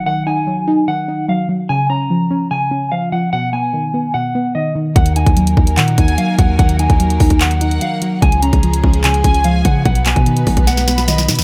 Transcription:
Already playing: F#3 D#4
0.06 D#3 F#5
0.27 D#4 G#5
0.47 F#3
0.68 D#4
0.88 D#3 F#5
1.08 D#4
1.28 F#3 F5
1.49 F#3
1.69 C#3 G#5
1.90 C#4 A#5
2.10 F3
2.31 C#4
2.51 C#3 G#5
2.71 C#4
2.92 F3 F5
3.12 F3 F#5
3.33 B2 F#5
3.53 B3 G#5
3.73 D#3
3.94 B3
4.14 B2 F#5
4.35 B3
4.55 D#3 D#5
4.75 D#3
4.96 D#2 D#3 F#3 A#3 D#4 A#4 F#5, kick, closed hi-hat
5.06 closed hi-hat
5.16 D#4 G#5, closed hi-hat
5.26 D#2, kick, closed hi-hat
5.37 F#3, closed hi-hat
5.47 closed hi-hat
5.57 D#2 D#4, kick
5.67 closed hi-hat
5.77 A#2 D#3 F#5, clap, closed hi-hat
5.88 closed hi-hat
5.98 D#2 D#4 G#5, kick, closed hi-hat
6.08 closed hi-hat
6.18 F#3 F5, closed hi-hat
6.39 D#2 F#3 F#5, kick, closed hi-hat
6.59 D#2 D#3 F#5, kick, closed hi-hat
6.69 closed hi-hat
6.79 D#4 G#5, closed hi-hat
6.90 D#2, kick, closed hi-hat
7.00 F#3, closed hi-hat
7.10 closed hi-hat
7.20 D#2 D#4, kick, open hi-hat
7.30 kick, closed hi-hat
7.41 D#3 F#5, clap, closed hi-hat
7.51 closed hi-hat
7.61 D#4 F#5, closed hi-hat
7.71 closed hi-hat
7.81 F#3 F5, closed hi-hat
8.02 F#3, closed hi-hat
8.22 C#2 C#3 F3 G#3 C#4 G#4 G#5, kick, closed hi-hat
8.32 closed hi-hat
8.42 C#4 A#5, closed hi-hat
8.53 C#2, kick, closed hi-hat
8.63 F3, closed hi-hat
8.73 closed hi-hat
8.84 C#2 C#4, kick
8.94 closed hi-hat
9.04 C#3 G#5, clap, closed hi-hat
9.14 closed hi-hat
9.24 C#2 C#4 G#5, kick, closed hi-hat
9.34 closed hi-hat
9.44 F3 F5, closed hi-hat
9.65 C#3 F3 F#5, kick, closed hi-hat
9.85 B1 B2 F#3 B3 D#4 B4 F#5, kick, closed hi-hat
9.95 closed hi-hat
10.06 B3 G#5, clap, closed hi-hat
10.16 B2, kick, closed hi-hat
10.26 D#3, closed hi-hat
10.37 closed hi-hat
10.47 B1 B3, kick, open hi-hat
10.57 kick, closed hi-hat
10.67 B2 F#5, snare, closed hi-hat
10.77 snare, closed hi-hat
10.88 B3 B5, snare, closed hi-hat
10.98 snare, closed hi-hat
11.08 D#3 D#5, snare, closed hi-hat
11.18 snare
11.28 B2 D#3, snare, closed hi-hat
11.35 B1, snare, closed hi-hat

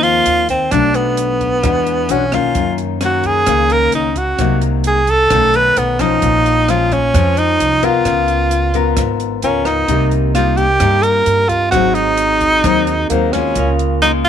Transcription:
Already playing: D#2 D#3 F3 A#3 C4
0.03 F4, closed hi-hat
0.26 D#2, closed hi-hat
0.49 C4, kick, closed hi-hat
0.71 B1 B2 F#3 A3 D4, kick, cross-stick, closed hi-hat
0.94 B3, closed hi-hat
1.17 closed hi-hat
1.41 kick, closed hi-hat
1.63 E2 E3 G#3 D4 F#4, kick, cross-stick, closed hi-hat
1.87 closed hi-hat
2.09 B1 G#3 C#4 D4 F#4, closed hi-hat
2.32 D#3 A#3 C#4 F4, kick, cross-stick, closed hi-hat
2.55 F#2, kick, closed hi-hat
2.78 closed hi-hat
3.01 D#3 A#3 C#4, cross-stick, closed hi-hat
3.05 F#4
3.24 G#4, kick, closed hi-hat
3.46 C#2 C#3 D#3 A#3 C#4, kick, cross-stick, closed hi-hat
3.70 A#4, closed hi-hat
3.92 C#2 D#4, closed hi-hat
4.16 F#4, kick, closed hi-hat
4.39 C2 C3 F#3 A#3 D#4, kick, cross-stick, closed hi-hat
4.61 closed hi-hat
4.84 G#4, closed hi-hat
5.07 A4, kick, closed hi-hat
5.30 B1 B2 D#3 A3 C#4, kick, cross-stick, closed hi-hat
5.54 B4, closed hi-hat
5.77 B1 B3, closed hi-hat
5.99 F3 G#3 C#4 D#4, kick, cross-stick, closed hi-hat
6.22 A#1 A#2, kick, closed hi-hat
6.46 closed hi-hat
6.68 F3 G#3 C#4 F4, cross-stick, closed hi-hat
6.91 C#4, kick, closed hi-hat
7.14 F2 F3 G#3 C#4, kick, cross-stick, closed hi-hat
7.37 D#4, closed hi-hat
7.60 C2, closed hi-hat
7.83 B3 F4 A#4, kick, closed hi-hat
8.05 C#2 C#3, kick, cross-stick, closed hi-hat
8.28 closed hi-hat
8.51 closed hi-hat
8.74 B3 F4 A#4, kick, closed hi-hat
8.97 G#1 G#2, kick, cross-stick, closed hi-hat
9.20 closed hi-hat
9.42 C#2 B3 C#4 F4 A#4, closed hi-hat
9.65 D#4, kick, cross-stick, closed hi-hat
9.86 C2 C3 G3 A#3 C4 D#4 G4 A#4, kick, closed hi-hat
9.92 D#5
10.11 closed hi-hat
10.35 G3 A#3 D#4 F4, cross-stick, closed hi-hat
10.57 G4, kick, closed hi-hat
10.80 G2 G3 A#3 D#4, kick, cross-stick, closed hi-hat
11.02 A#4, closed hi-hat
11.26 G2, closed hi-hat
11.48 F4, kick, closed hi-hat
11.69 G#1 F#3 C4 F#4, kick, cross-stick, closed hi-hat
11.73 G#2 C4 D#4 G#4 D#5
11.94 D#4, closed hi-hat
12.17 closed hi-hat
12.41 kick, closed hi-hat
12.64 D#2 D#3 F#3 C4 D#4, kick, cross-stick, closed hi-hat
12.87 closed hi-hat
13.10 D#2 F#3 A#3 C4 D#4, closed hi-hat
13.32 G#3 A#3 C#4 F4, kick, cross-stick, closed hi-hat
13.53 C#2 C#3 C#4 F4, kick, closed hi-hat
13.57 A#4 F5
13.79 closed hi-hat
14.02 G#3 A#3 D#4 F4, cross-stick, closed hi-hat
14.25 F4, kick, closed hi-hat

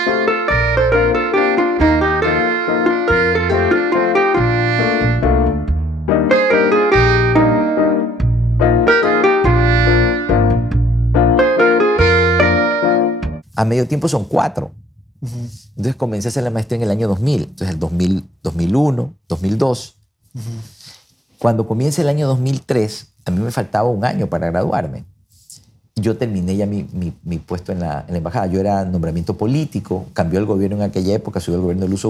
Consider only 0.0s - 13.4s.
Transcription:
Already playing: F4 A4
0.06 A3 C4 F4 G4
0.28 F4 A4
0.48 A#1 A#4 D5
0.77 A4 C5
0.92 A#3 C4 D4 F4 A#4
1.13 F4 A4
1.34 A#3 C4 D4 G4
1.38 F4
1.58 D4 F4
1.79 D#2 A#3 D#4
2.01 D#4 G4
2.22 F3 A#3 F4 A4
2.26 D#4 F4
2.67 F3 A#3 D#4 F4
2.86 D4 F4
3.08 F2 F4 A#4
3.35 F4 A4
3.49 F3 A3 C4 F4 G4
3.71 D4 F4
3.92 F3 A3 C4 F4
4.15 D#4 G4
4.34 A#1 D4 F4
4.79 A3 A#3 D4 F4
5.01 A#1
5.22 C2 A3 A#3 D4 F4
5.46 D2
5.68 D#2
6.08 G3 A#3 D4 D#4
6.31 G#4 C5
6.50 G3 A#3 D4 D#4 G4 A#4
6.72 F4 G#4
6.92 A#1 D#4 G4
7.34 G3 A#3 D4 D#4
7.77 G3 A#3 D4 D#4
8.20 A#1
8.60 F3 A#3 D#4 F4
8.88 G4 A#4
9.02 F3 A#3 D#4 F4 G#4
9.24 D#4 G4
9.44 A#1 D4 F4
9.86 F3 A#3 D4 F4
10.29 G#1 F3 A#3 D4 F4
10.50 A#1
10.71 A#1
11.14 F3 A#3 D4 F4
11.39 G#4 C5
11.56 F3 A#3 D4 F4 A#4
11.80 F4 G#4
11.99 F2 F4 A#4
12.39 F3 A#3 D4 F4 A#4 D5
12.82 F3 A#3 D4 F4
13.23 D#2

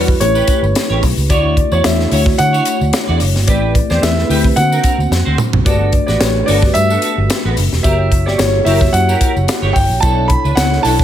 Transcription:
Already playing: E2 G3 D4 E4 F#4 B4
0.08 muted clean electric guitar stroke, kick, tambourine
0.20 A1 A3 C#4 E4 G4 B4 C#5, muted clean electric guitar stroke, closed hi-hat, tambourine
0.35 C#4 G4 B4, tambourine
0.47 C#4 G4 B4, kick, closed hi-hat, tambourine
0.62 G1, muted clean electric guitar stroke, tambourine
0.75 muted clean electric guitar stroke, snare, closed hi-hat, tambourine
0.90 A1 C#4 G4 C#5
1.02 B1, muted clean electric guitar stroke, kick, open hi-hat, tambourine
1.17 C#2, muted clean electric guitar stroke, tambourine
1.29 D2 A3 D4 E4 F#4 C#5 D5, kick, closed hi-hat, tambourine
1.57 muted clean electric guitar stroke, kick, closed hi-hat
1.72 E2 E4 F#4 C#5 D5, tambourine
1.84 E2 A3 D4 E4 F#4 C#5 E5, muted clean electric guitar stroke, snare, closed hi-hat, tambourine
1.99 muted clean electric guitar stroke, snare
2.11 D2 A3 D4 E4 F#4 C#5, open hi-hat, tambourine
2.26 muted clean electric guitar stroke, kick, snare
2.38 D3 F#5, muted clean electric guitar stroke, closed hi-hat, tambourine
2.53 E4 F#4 C#5, tambourine
2.65 E4 F#4 C#5, closed hi-hat, tambourine
2.81 D2, muted clean electric guitar stroke, tambourine
2.93 muted clean electric guitar stroke, snare, closed hi-hat, tambourine
3.08 E2 E4 F#4 D5
3.20 F#1, muted clean electric guitar stroke, open hi-hat, tambourine
3.35 G1, muted clean electric guitar stroke, snare, tambourine
3.47 A1 A3 C4 E4 G4 B4 D5, kick, closed hi-hat, tambourine
3.75 muted clean electric guitar stroke, kick, closed hi-hat
3.90 E2 C4 G4 C5 D5, snare, tambourine
4.02 E2 A3 C4 E4 G4 B4 E5, muted clean electric guitar stroke, snare, closed hi-hat, tambourine
4.17 muted clean electric guitar stroke, snare
4.28 D2 A3 C4 E4 G4 B4, open hi-hat, tambourine
4.44 muted clean electric guitar stroke, kick, tambourine
4.56 D3 A#3 C4 D4 F#4 C5 F#5, muted clean electric guitar stroke, closed hi-hat, tambourine
4.72 C4 F#4 A#4, tambourine
4.84 C4 F#4 A#4, kick, closed hi-hat, tambourine
4.98 D2, muted clean electric guitar stroke, tambourine
5.11 F2, muted clean electric guitar stroke, snare, tambourine
5.25 D2 C4 F#4 C5
5.38 muted clean electric guitar stroke, mid tom, tambourine
5.53 A#1, muted clean electric guitar stroke, floor tom
5.65 G1 A3 B3 D4 F#4 G4 A4 B4 D5, kick, closed hi-hat, tambourine
5.93 muted clean electric guitar stroke, kick, closed hi-hat
6.07 A1 B3 F#4 B4 D5, snare, tambourine
6.19 A1 A3 D4 F#4 G4 B4 C#5, muted clean electric guitar stroke, snare, closed hi-hat, tambourine
6.35 muted clean electric guitar stroke
6.46 G1 A3 B3 D4 F#4 G4 A4 D5, open hi-hat, tambourine
6.54 B4
6.62 muted clean electric guitar stroke, kick, snare, tambourine
6.74 G2 E5, muted clean electric guitar stroke, closed hi-hat, tambourine
6.90 B3 F#4 A4, tambourine
7.02 B3 F#4 A4, closed hi-hat, tambourine
7.18 G1, muted clean electric guitar stroke
7.30 snare, closed hi-hat, tambourine
7.45 A1 B3 F#4 B4
7.57 F#1, muted clean electric guitar stroke, open hi-hat, tambourine
7.72 E1, muted clean electric guitar stroke, snare
7.83 F#1 A#3 E4 F#4 G4 A#4 C#5 E5, kick, closed hi-hat, tambourine
8.12 muted clean electric guitar stroke, kick, closed hi-hat
8.26 G1 E4 G4 C#5 D5, snare
8.38 G1 A#3 E4 F#4 G4 C#5, snare, closed hi-hat, tambourine
8.54 muted clean electric guitar stroke
8.65 F#1 A#3 E4 F#4 G4 A#4 C#5 E5, open hi-hat, tambourine
8.81 muted clean electric guitar stroke, kick, snare, tambourine
8.93 F#2 F#5, muted clean electric guitar stroke, closed hi-hat, tambourine
9.08 E4 G4 A#4, tambourine
9.21 E4 G4 A#4, kick, closed hi-hat, tambourine
9.35 F#1, muted clean electric guitar stroke, tambourine
9.48 muted clean electric guitar stroke, snare, closed hi-hat, tambourine
9.62 G1 E4 G4 C#5
9.73 G1 G5, muted clean electric guitar stroke, kick, open hi-hat, tambourine
9.89 A#1, muted clean electric guitar stroke, tambourine
10.00 B1 B3 D4 E4 A4 C#5 A5, kick, closed hi-hat, tambourine
10.28 B5, muted clean electric guitar stroke, kick, closed hi-hat
10.44 C#2 D4 E4 B4, tambourine
10.55 C#2 B3 D4 E4 A4 C#5 F#5, muted clean electric guitar stroke, snare, closed hi-hat, tambourine
10.72 muted clean electric guitar stroke, snare
10.83 B1 B3 C#4 D4 E4 A4 C#5 A5, open hi-hat, tambourine
10.91 D4
10.99 muted clean electric guitar stroke, kick, snare, tambourine

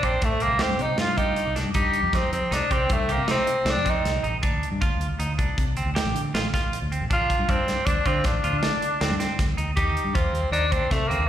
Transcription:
0.03 A#1 C4 D4, kick, closed hi-hat
0.22 A2 A3, kick, closed hi-hat
0.40 C2 A#3 C4, closed hi-hat
0.52 C2
0.59 C4 G4, snare, closed hi-hat
0.69 G2
0.79 C3 D#4, closed hi-hat
0.98 G2 F4, snare, closed hi-hat
1.17 D#4 G4, kick, closed hi-hat
1.36 closed hi-hat
1.46 C2
1.56 D4, snare, closed hi-hat
1.65 G2
1.74 G2 D#4 G4, kick, closed hi-hat
1.93 closed hi-hat
2.03 F2
2.13 F2 C4 D#4, kick, snare, closed hi-hat
2.32 F2 C4, closed hi-hat
2.51 C2 D4 D#4, snare, closed hi-hat
2.71 C3 C4 G4, kick, closed hi-hat
2.90 G2 A3, kick, closed hi-hat
3.08 C2 G4, closed hi-hat
3.12 A#3
3.18 C3
3.28 C4 D#4, snare, closed hi-hat
3.47 closed hi-hat
3.65 C2 C4, snare, closed hi-hat
3.70 D4
3.76 F2
3.85 C4, kick, closed hi-hat
3.90 D#4
4.04 C2, snare, closed hi-hat
4.23 A1 D#4, closed hi-hat
4.43 D2 D4, kick, closed hi-hat
4.63 closed hi-hat
4.72 G2
4.81 D2 F4, kick, closed hi-hat
4.99 D2, closed hi-hat
5.19 D2 D#4, closed hi-hat
5.38 C2 D4, kick, closed hi-hat
5.57 C3, kick, closed hi-hat
5.77 D2 C4, closed hi-hat
5.86 D2
5.95 G4, snare, closed hi-hat
6.05 A1
6.14 D3, closed hi-hat
6.34 A1 F4, snare, closed hi-hat
6.54 F4, kick, snare, closed hi-hat
6.73 closed hi-hat
6.82 D2
6.92 C4, closed hi-hat
7.01 A1
7.10 A1 D4 F4, kick, closed hi-hat
7.30 kick, closed hi-hat
7.39 G2
7.49 G2 C4 D4, kick, closed hi-hat
7.67 G2, snare, closed hi-hat
7.86 D2 D4, kick, closed hi-hat
8.05 D3 C4 F4, kick, closed hi-hat
8.24 A1 D4, kick, snare, closed hi-hat
8.43 D2 F4, closed hi-hat
8.53 D3
8.63 D4, snare, closed hi-hat
8.82 closed hi-hat
9.01 D2 C4, snare, closed hi-hat
9.11 G2
9.20 C4, snare, closed hi-hat
9.39 D2, kick, snare, closed hi-hat
9.57 D2 D#4, closed hi-hat
9.76 D#2 D#4 G4, kick, closed hi-hat
9.97 closed hi-hat
10.04 G2
10.15 D#2 C4 F4, kick, closed hi-hat
10.33 D#2, closed hi-hat
10.51 D#2 D4 D#4, closed hi-hat
10.72 D2 C4 D4, kick, closed hi-hat
10.91 C3 A3, kick, snare, closed hi-hat
11.08 D#2 A#3 C4, closed hi-hat
11.19 D#2

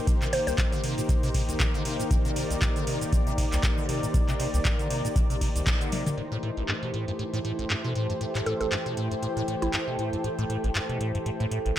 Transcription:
Already playing: D#3 A#3 D#4 G4 A#4 C5 G5
0.07 C3, kick, closed hi-hat, cabasa
0.21 C3, clap, closed hi-hat, cabasa
0.33 C3 C5, open hi-hat, ride
0.47 C2 C5, closed hi-hat, cabasa
0.58 A#2, kick, clap, closed hi-hat, cabasa
0.72 D3, closed hi-hat, cabasa
0.83 C3, open hi-hat, ride
0.98 A#2, closed hi-hat, cabasa
1.09 C3, kick, closed hi-hat, cabasa
1.23 C3, open hi-hat, cabasa
1.34 C3, kick, open hi-hat, ride
1.49 C2, closed hi-hat, cabasa
1.60 A#2, kick, clap, closed hi-hat, cabasa
1.74 D3, cabasa
1.85 C3, open hi-hat, ride
1.99 A#2, closed hi-hat, cabasa
2.11 C3 D5, kick, closed hi-hat, cabasa
2.25 C3, closed hi-hat, cabasa
2.36 C3, open hi-hat, ride
2.50 C2, closed hi-hat, cabasa
2.62 A#2, kick, clap, closed hi-hat, cabasa
2.76 D3, closed hi-hat, cabasa
2.87 C3, open hi-hat, ride
3.01 A#2, closed hi-hat, cabasa
3.12 C3, kick, closed hi-hat, cabasa
3.27 C3, closed hi-hat, cabasa
3.38 C3, kick, open hi-hat, ride
3.52 C2, clap, closed hi-hat, cabasa
3.63 A#2, kick, clap, closed hi-hat, cabasa
3.78 D3, cabasa
3.89 C3, open hi-hat, ride
4.03 A#2, closed hi-hat, cabasa
4.14 C3, kick, closed hi-hat, cabasa
4.28 C3, clap, closed hi-hat, cabasa
4.40 C3, open hi-hat, ride
4.54 C2, closed hi-hat, cabasa
4.65 A#2, kick, clap, closed hi-hat, cabasa
4.79 D3, closed hi-hat, cabasa
4.90 C3, open hi-hat, ride
5.05 A#2, closed hi-hat, cabasa
5.16 C3, kick, closed hi-hat, cabasa
5.30 C3, open hi-hat, cabasa
5.41 C3, kick, open hi-hat, ride
5.56 C2, closed hi-hat, cabasa
5.67 A#2, kick, clap, closed hi-hat, cabasa
5.81 D3, closed hi-hat, cabasa
5.92 C3, open hi-hat, high tom, ride
6.06 A#2, closed hi-hat, mid tom, cabasa
6.17 A2 E3 A3 E4 G4 C5, closed hi-hat
6.32 A2, closed hi-hat
6.39 A2 C5, closed hi-hat
6.44 A4
6.57 A1, closed hi-hat
6.68 G2, clap, closed hi-hat
6.82 B2, closed hi-hat
6.94 A2, closed hi-hat
7.03 G5
7.08 G2, closed hi-hat
7.19 A2, closed hi-hat
7.33 A2, closed hi-hat
7.45 A2, closed hi-hat
7.59 A1, closed hi-hat
7.70 G2, clap, closed hi-hat
7.84 B2
7.95 A2, closed hi-hat
8.10 G2, closed hi-hat
8.21 A2, closed hi-hat
8.35 A2, clap, closed hi-hat
8.46 A2 A4, closed hi-hat
8.60 A1 A4, closed hi-hat
8.72 G2, clap, closed hi-hat
8.86 B2, closed hi-hat
8.97 A2, closed hi-hat
9.11 G2, closed hi-hat
9.22 A2, closed hi-hat
9.37 A2, closed hi-hat
9.48 A2, closed hi-hat
9.62 A1 E4, closed hi-hat
9.73 G2, clap, closed hi-hat
9.88 B2
9.99 A2, closed hi-hat
10.13 G2, closed hi-hat
10.24 A2, closed hi-hat
10.38 A2, closed hi-hat
10.49 A2, closed hi-hat
10.64 A1, closed hi-hat
10.75 G2, clap, closed hi-hat
10.89 B2, closed hi-hat
11.00 A2, closed hi-hat
11.15 G2, closed hi-hat
11.26 A2, closed hi-hat
11.40 A2, closed hi-hat
11.51 A2, closed hi-hat
11.65 A1, closed hi-hat

